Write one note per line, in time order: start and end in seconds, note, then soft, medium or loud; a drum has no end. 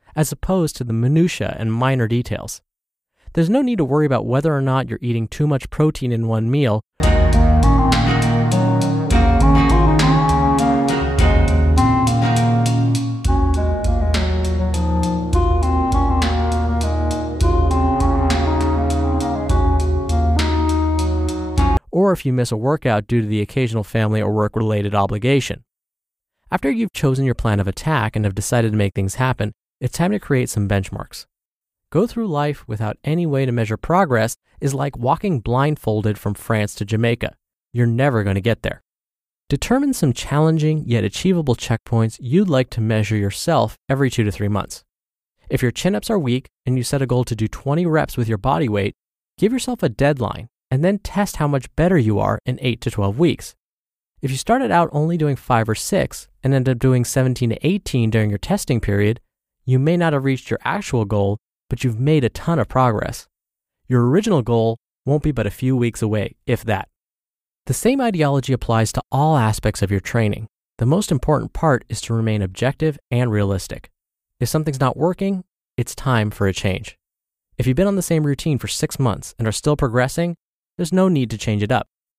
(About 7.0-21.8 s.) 7.00 7.27 D#2 loud
7.00 9.11 D#3 loud
7.00 7.69 D#3 medium
7.00 7.35 G#3 medium
7.00 7.70 D#4 medium
7.00 kick loud
7.00 closed hi-hat medium
7.04 7.21 A#3 medium
7.04 7.70 F#4 medium
7.04 7.70 A#4 medium
7.33 7.65 D#2 medium
7.33 7.68 A#3 medium
7.33 7.65 A#3 medium
7.33 kick medium
7.33 closed hi-hat medium
7.63 8.81 A#2 medium
7.63 7.80 C#4 medium
7.63 kick medium
7.63 closed hi-hat medium
7.79 7.95 C4 medium
7.92 8.51 A#3 medium
7.92 8.10 C#4 medium
7.92 snare loud
7.92 closed hi-hat medium
8.07 8.73 D#3 medium
8.07 8.73 D#4 medium
8.07 8.73 F#4 medium
8.07 8.74 A#4 medium
8.22 8.39 A#3 medium
8.22 closed hi-hat medium
8.52 8.93 F#3 medium
8.52 8.87 C#4 medium
8.52 closed hi-hat medium
8.82 closed hi-hat medium
9.10 9.34 D#2 loud
9.10 12.95 C#3 loud
9.10 9.39 D#3 medium
9.10 9.28 A#3 medium
9.10 9.44 A#3 loud
9.10 9.40 D#4 medium
9.10 9.40 F#4 medium
9.10 9.40 A#4 medium
9.10 kick loud
9.10 closed hi-hat medium
9.40 9.64 D#3 medium
9.40 9.75 A#3 medium
9.40 9.74 C#4 loud
9.40 kick medium
9.40 closed hi-hat medium
9.55 10.31 D#3 medium
9.55 10.31 D#4 medium
9.55 10.31 F#4 medium
9.55 10.32 A#4 medium
9.70 10.17 D#3 medium
9.70 9.86 F4 loud
9.70 kick medium
9.70 closed hi-hat medium
9.87 10.00 D#4 medium
9.99 10.17 C#4 medium
9.99 10.56 C#4 loud
9.99 snare loud
9.99 closed hi-hat medium
10.29 11.00 C#2 loud
10.29 10.47 A#3 medium
10.29 closed hi-hat medium
10.59 11.01 A#3 medium
10.59 10.93 C#4 medium
10.59 closed hi-hat medium
10.88 11.08 D#3 medium
10.88 11.08 D#4 medium
10.88 11.08 F#4 medium
10.88 11.08 A#4 medium
10.88 closed hi-hat medium
11.18 11.42 D#2 loud
11.18 11.85 D#3 medium
11.18 11.47 G#3 medium
11.18 11.36 A#3 medium
11.18 11.85 D#4 medium
11.18 11.85 F#4 medium
11.18 11.85 C5 medium
11.18 kick medium
11.18 closed hi-hat medium
11.48 11.80 D#2 medium
11.48 11.82 A#3 medium
11.48 closed hi-hat medium
11.77 12.96 A#2 medium
11.77 12.09 C4 loud
11.77 closed hi-hat medium
12.07 12.96 A#3 medium
12.07 12.24 C#4 medium
12.07 closed hi-hat medium
12.22 12.88 D#3 medium
12.22 12.88 D#4 medium
12.22 12.89 F#4 medium
12.22 12.89 A#4 medium
12.36 12.54 A#3 medium
12.36 closed hi-hat medium
12.66 13.01 C#4 medium
12.66 closed hi-hat medium
12.95 closed hi-hat medium
13.25 13.72 D#2 medium
13.25 17.42 A#2 medium
13.25 13.55 C#4 medium
13.25 13.43 F#4 medium
13.25 kick medium
13.25 closed hi-hat medium
13.54 13.89 G#3 medium
13.54 13.73 F#4 medium
13.54 closed hi-hat medium
13.84 15.03 D#2 medium
13.84 14.02 A#3 medium
13.84 14.03 F4 medium
13.84 kick medium
13.84 closed hi-hat soft
14.01 14.18 G#3 medium
14.14 14.59 F#3 medium
14.14 14.49 F#4 medium
14.14 snare medium
14.14 closed hi-hat medium
14.45 closed hi-hat soft
14.59 14.76 F#3 medium
14.74 15.19 F3 medium
14.74 15.09 D#4 medium
14.74 closed hi-hat medium
15.03 closed hi-hat medium
15.33 15.81 D#2 medium
15.33 15.64 F4 medium
15.33 15.51 F#4 medium
15.33 kick medium
15.33 closed hi-hat medium
15.63 15.93 C4 medium
15.63 15.80 F#4 medium
15.63 closed hi-hat medium
15.92 17.11 D#2 medium
15.92 16.11 C#4 medium
15.92 16.10 F4 medium
15.92 kick medium
15.92 closed hi-hat medium
16.10 16.25 C4 medium
16.22 16.68 A#3 medium
16.22 16.57 F#4 medium
16.22 snare medium
16.22 closed hi-hat medium
16.52 closed hi-hat medium
16.69 16.85 A#3 medium
16.81 17.27 G#3 medium
16.81 17.17 D#4 medium
16.81 closed hi-hat medium
17.11 closed hi-hat medium
17.41 17.89 D#2 loud
17.41 20.71 C#3 loud
17.41 17.70 F4 medium
17.41 17.59 F#4 medium
17.41 kick loud
17.41 closed hi-hat medium
17.70 18.02 C4 medium
17.70 17.89 F#4 medium
17.70 closed hi-hat medium
18.00 19.19 D#2 medium
18.00 18.17 C#4 medium
18.00 18.19 F4 medium
18.00 kick medium
18.00 closed hi-hat medium
18.16 18.33 C4 medium
18.30 18.46 A#3 medium
18.30 18.65 F#4 medium
18.30 snare medium
18.30 closed hi-hat medium
18.46 18.74 D#4 medium
18.61 snare soft
18.61 closed hi-hat medium
18.76 19.07 A#3 medium
18.90 19.25 D#4 medium
18.90 closed hi-hat medium
19.05 19.20 C4 medium
19.20 19.37 A#3 medium
19.20 closed hi-hat medium
19.35 19.49 G#3 medium
19.49 19.97 D#2 medium
19.49 19.77 C#4 medium
19.49 19.67 F#4 medium
19.49 kick loud
19.49 closed hi-hat medium
19.79 19.96 F#4 medium
19.79 closed hi-hat medium
20.09 21.27 D#2 medium
20.09 20.39 A#3 medium
20.09 20.27 F4 medium
20.09 closed hi-hat medium
20.37 21.27 D#4 medium
20.37 20.73 F#4 medium
20.37 snare medium
20.37 closed hi-hat medium
20.69 closed hi-hat medium
20.97 21.60 F#3 medium
20.97 21.33 D#4 medium
20.97 closed hi-hat medium
21.29 closed hi-hat medium
21.58 21.77 D#2 medium
21.58 21.77 D#3 medium
21.58 21.77 F3 medium
21.58 21.77 C#4 medium
21.58 21.77 D#4 medium
21.58 21.77 F4 soft
21.58 21.75 F#4 medium
21.58 kick medium
21.58 closed hi-hat medium